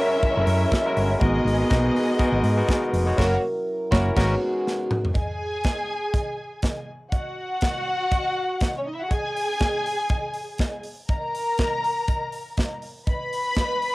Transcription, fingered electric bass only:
0.37 0.44 F#1 medium
0.47 0.64 F#2 medium
0.97 1.14 G1 loud
1.21 1.38 G#1 loud
1.45 1.62 G#1 medium
1.71 1.88 B1 medium
2.32 2.40 G#1 medium
2.43 2.61 G#2 loud
2.93 3.10 F1 loud
3.18 3.35 F#1 loud
3.92 4.09 F#1 loud
4.17 4.34 G#1 loud

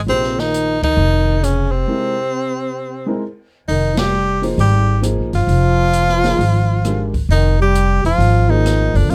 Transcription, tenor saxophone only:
0.09 0.41 C4 loud
0.40 0.83 D#4 medium
0.84 1.46 D#4 loud
1.44 1.73 C#4 medium
1.72 3.23 C4 medium
3.68 4.00 D#4 medium
3.99 4.43 G4 loud
4.61 5.02 G4 medium
5.35 7.11 F4 loud
7.31 7.58 D#4 medium
7.62 8.02 G4 medium
8.06 8.52 F4 loud
8.50 8.98 D#4 medium
8.97 9.12 D4 medium
9.10 9.14 F4 medium

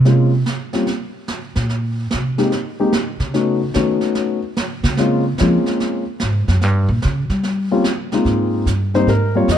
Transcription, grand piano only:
0.05 0.30 G#3 medium
0.05 0.30 A#3 soft
0.05 0.30 C4 soft
0.05 0.30 C#4 soft
0.05 0.30 F4 medium
0.73 0.86 G3 medium
0.73 0.86 A#3 soft
0.73 0.86 C4 soft
0.73 0.86 C#4 soft
0.73 0.86 F4 medium
2.38 2.50 G#3 medium
2.38 2.51 A#3 medium
2.38 2.51 C4 soft
2.38 2.51 D#4 medium
2.38 2.51 G4 medium
2.80 2.92 G#3 medium
2.80 2.92 A#3 medium
2.80 2.92 C4 medium
2.80 2.92 D#4 medium
2.80 2.92 G4 medium
3.34 3.58 A3 medium
3.34 3.58 B3 soft
3.34 3.58 C#4 soft
3.34 3.59 D#4 medium
3.34 3.59 F#4 medium
3.75 4.37 A3 medium
3.75 4.37 B3 soft
3.75 4.38 C#4 medium
3.75 4.38 D#4 soft
3.75 4.38 F#4 medium
4.98 5.22 G#3 medium
4.98 5.23 A#3 medium
4.98 5.23 C4 medium
4.98 5.23 C#4 medium
4.98 5.23 F4 medium
5.39 6.02 G#3 medium
5.39 6.02 A#3 medium
5.39 6.02 C4 soft
5.39 6.02 C#4 soft
5.39 6.02 F4 medium
7.71 7.83 G3 medium
7.71 7.84 A#3 medium
7.71 7.84 C4 medium
7.71 7.84 C#4 medium
7.71 7.84 F4 medium
8.13 8.64 G#3 medium
8.13 8.65 A#3 medium
8.13 8.65 C4 medium
8.13 8.65 D#4 medium
8.13 8.65 F4 medium
8.94 9.06 G3 medium
8.94 9.07 A#3 medium
8.94 9.07 C4 medium
8.94 9.07 D#4 medium
8.94 9.09 C5 medium
9.09 9.36 A#4 medium
9.35 9.48 G3 medium
9.35 9.48 A#3 medium
9.35 9.48 C4 medium
9.35 9.48 F4 medium
9.35 9.49 C#5 medium
9.52 9.57 D#5 medium

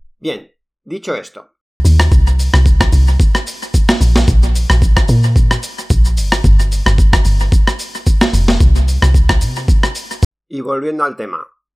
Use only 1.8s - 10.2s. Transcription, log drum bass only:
1.85 2.09 D#2 loud
2.12 2.49 C2 loud
2.54 2.89 C2 loud
2.93 3.17 C2 loud
4.01 4.25 A#1 loud
4.28 4.65 A#1 loud
4.70 5.05 A#1 medium
5.09 5.57 A#2 loud
5.90 6.19 A#1 loud
6.17 6.41 G1 loud
6.44 6.82 G1 loud
6.86 7.21 G1 loud
7.25 7.49 G1 medium
8.33 8.58 F1 loud
8.60 8.98 C2 loud
9.02 9.43 C2 medium
9.41 9.90 C3 loud

